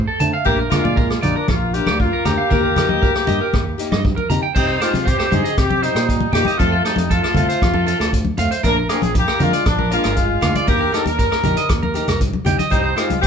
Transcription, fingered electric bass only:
0.21 D3
0.46 A#1
0.85 A#2
1.24 A#1
1.49 A#1
1.88 D2
2.26 D2
2.52 D#2
2.90 D#2
3.29 G2
3.54 D#2
3.91 G2
4.31 C3
4.56 C3
4.93 C3
5.32 G2
5.58 C3
5.95 A#2
6.33 A#2
6.60 F2
6.97 F2
7.36 C2
7.62 F2
8.00 D2
8.39 D2
8.65 A#1
9.03 A#1
9.41 F2
9.66 A#1
10.05 G1
10.42 D2
10.68 D#2
11.06 D#2
11.44 A#1
11.70 D#2
12.08 C2
12.46 C2
12.72 C2
13.11 C2

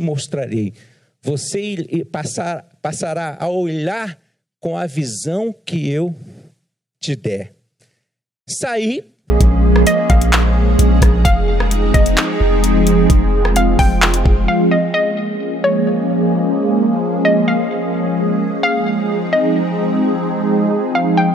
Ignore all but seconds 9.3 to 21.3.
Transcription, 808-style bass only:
9.41 A#1
10.10 A#1
10.79 A#1
11.02 A#1
11.25 F1
11.94 F1
12.41 F1
13.10 F1
13.79 F1
14.26 F1

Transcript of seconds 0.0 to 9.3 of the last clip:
mostrarei. Você passar, passará a olhar com a visão que eu te der. Sair,